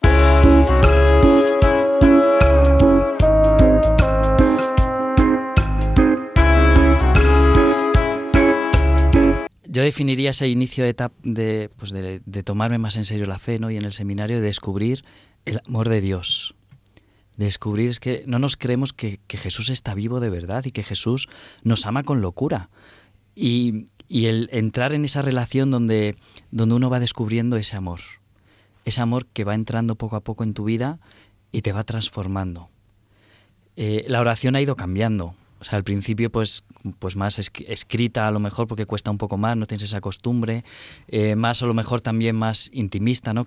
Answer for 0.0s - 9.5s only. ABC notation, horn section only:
X:1
M:4/4
L:1/16
Q:"Swing 16ths" 1/4=76
K:C#m
V:1 name="Horn section"
[G,CE]3 [^B,DF] [CEG]4 [G,CE] z [G,CE]4 z2 | z16 | [G,CE]3 [^B,DF] [CEG]4 [G,CE] z [G,CE]4 z2 |]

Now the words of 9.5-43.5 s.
yo definiría ese inicio de, de, pues de, de, tomarme más en serio la fe ¿no? y en el seminario de descubrir el amor de Dios. Descubrir es que no nos creemos que, que Jesús está vivo de verdad y que Jesús nos ama con locura. Y, y el entrar en esa relación donde, donde uno va descubriendo ese amor ese amor que va entrando poco a poco en tu vida y te va transformando. Eh, la oración ha ido cambiando. O sea, al principio pues, pues más escrita a lo mejor porque cuesta un poco más, no tienes esa costumbre, eh, más a lo mejor también más intimista, ¿no?